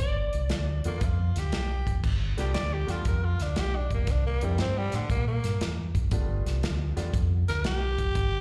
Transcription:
0.00 G1 D5
0.33 C2, closed hi-hat
0.50 D2, snare, closed hi-hat
0.84 E2 A3 A#3 B3 D4 F4, closed hi-hat
1.01 F2 F4, kick, closed hi-hat
1.36 D2 G4, snare, closed hi-hat
1.52 B1, snare, closed hi-hat
1.87 F1, kick, closed hi-hat
2.04 G1, kick, crash
2.37 C2 G3 A3 B3 D4 F4 G4, snare, closed hi-hat
2.54 D2 D5, snare, closed hi-hat
2.73 G4
2.87 E2 G3 A3 B3 D4 F4, snare, closed hi-hat
3.05 F2 A#4, kick, closed hi-hat
3.25 F4
3.40 D2 D4, snare, closed hi-hat
3.56 B1, snare, closed hi-hat
3.60 G4
3.76 D4
3.91 F1 A#3, kick, closed hi-hat
4.07 C2 D4, kick, snare, closed hi-hat
4.26 A#3
4.41 F2 G3 A#3 C4 D4 E4, closed hi-hat
4.58 G2 C4, snare, closed hi-hat
4.78 G3
4.92 A2 D3, snare, closed hi-hat
5.10 A#2 A#3, kick, closed hi-hat
5.27 A#3
5.44 G2, snare, closed hi-hat
5.61 E2, snare, closed hi-hat
5.94 F#1, kick, closed hi-hat
6.11 G1 G3 A3 B3 D4 F4, kick, closed hi-hat
6.46 C2, snare, closed hi-hat
6.63 D2, snare, closed hi-hat
6.97 E2 G3 A3 B3 D4 F4, snare, closed hi-hat
7.14 F2, kick, closed hi-hat
7.48 D2 A#4, snare, closed hi-hat
7.64 B1 G4, snare, closed hi-hat
7.99 F1, kick, closed hi-hat
8.15 G1, kick, closed hi-hat

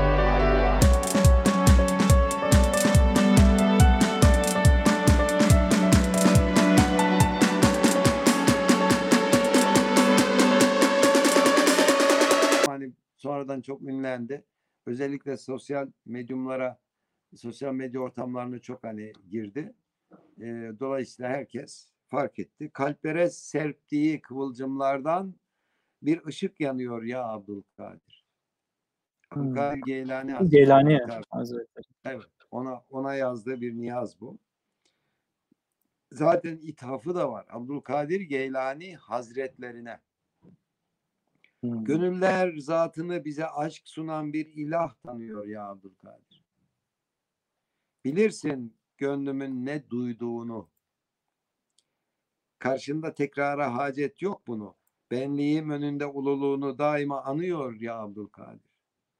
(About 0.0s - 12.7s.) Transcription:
Already playing: G1 D3 B3 G4 C#5, swell
0.18 D5
0.39 E5
0.82 F#3 C#4 A4 C#5, kick, snare, closed hi-hat, riser
0.93 closed hi-hat
1.03 closed hi-hat
1.07 closed hi-hat
1.10 closed hi-hat
1.15 C#5, snare
1.25 kick, closed hi-hat
1.46 C#5, snare, closed hi-hat
1.67 kick, snare, closed hi-hat
1.79 C#5
1.88 closed hi-hat
2.00 snare
2.10 C#5, kick, closed hi-hat
2.31 closed hi-hat
2.42 D5
2.52 G3 B3, kick, snare, closed hi-hat
2.64 closed hi-hat
2.73 D5, closed hi-hat
2.77 closed hi-hat
2.80 closed hi-hat
2.85 snare
2.95 kick, closed hi-hat
3.16 D5, snare, closed hi-hat
3.37 E5, kick, snare, closed hi-hat
3.58 E5, closed hi-hat
3.80 F#5, kick, closed hi-hat
4.01 snare, closed hi-hat
4.22 F#3 D4 D5, kick, snare, closed hi-hat
4.34 closed hi-hat
4.44 closed hi-hat
4.47 closed hi-hat
4.51 closed hi-hat
4.55 D5
4.65 kick, closed hi-hat
4.86 D5, snare, closed hi-hat
5.07 kick, snare, closed hi-hat
5.19 D5
5.29 closed hi-hat
5.40 snare
5.50 E5, kick, closed hi-hat
5.71 snare, closed hi-hat
5.83 E5
5.93 D4 B4, kick, snare, closed hi-hat
6.04 closed hi-hat
6.14 E5, closed hi-hat
6.18 closed hi-hat
6.21 closed hi-hat
6.25 snare
6.35 kick, closed hi-hat
6.56 E5, snare, closed hi-hat
6.78 F#5, kick, snare, closed hi-hat
6.99 A5, closed hi-hat
7.20 A5, kick, closed hi-hat
7.42 snare, closed hi-hat
7.63 C#4 A4 C#5, kick, snare, closed hi-hat
7.74 closed hi-hat
7.84 snare, closed hi-hat
7.88 closed hi-hat
7.91 closed hi-hat
7.95 C#5
8.05 kick, snare, closed hi-hat
8.27 C#5, snare, open hi-hat
8.48 C#5, kick, snare, closed hi-hat
8.69 snare, closed hi-hat
8.80 C#5
8.90 kick, snare, closed hi-hat
9.12 C#5, snare, closed hi-hat
9.33 G3 B3 C#5, kick, snare, closed hi-hat
9.44 closed hi-hat
9.54 snare, closed hi-hat
9.58 closed hi-hat
9.61 closed hi-hat
9.65 C#5
9.76 kick, snare, closed hi-hat
9.97 C#5, snare, open hi-hat
10.18 C#5, kick, snare, closed hi-hat
10.39 snare, closed hi-hat
10.51 C#5
10.61 kick, snare, closed hi-hat
10.82 C#5, snare, closed hi-hat
11.03 F#3 D4 C#5, kick, snare, closed hi-hat
11.15 snare, closed hi-hat
11.25 snare, closed hi-hat
11.29 closed hi-hat
11.32 closed hi-hat
11.36 C#5, snare
11.46 C#5, kick, snare, closed hi-hat
11.57 snare
11.67 snare, open hi-hat
11.79 C#5, snare
11.88 C#5, kick, snare, closed hi-hat
12.00 snare
12.10 snare, closed hi-hat
12.21 C#5, snare
12.31 C#5, kick, snare, closed hi-hat
12.42 snare
12.52 snare, closed hi-hat

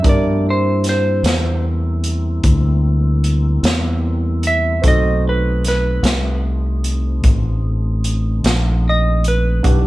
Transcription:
0.02 G2 F3 G3 B3 C4 D4 E4 G4 A#4, kick, closed hi-hat
0.09 D5
0.44 G3 A#3 C4 E4
0.50 C5
0.84 snare, closed hi-hat
0.89 C5
1.23 E2, snare, closed hi-hat
2.04 closed hi-hat
2.44 D2, kick, closed hi-hat
3.24 closed hi-hat
3.63 E2, snare, closed hi-hat
4.43 closed hi-hat
4.47 E5
4.82 B1 A3 C4 D#4 F#4 A4, kick, closed hi-hat
4.88 D#5
5.29 B4
5.64 B4, snare, closed hi-hat
6.03 C2, snare, closed hi-hat
6.84 closed hi-hat
7.24 A1, kick, closed hi-hat
8.04 closed hi-hat
8.44 A#1, snare, closed hi-hat
8.89 D#5
9.24 B4, closed hi-hat
9.63 B1 G3 B3 D4 E4 G4 B4 F#5, kick, closed hi-hat

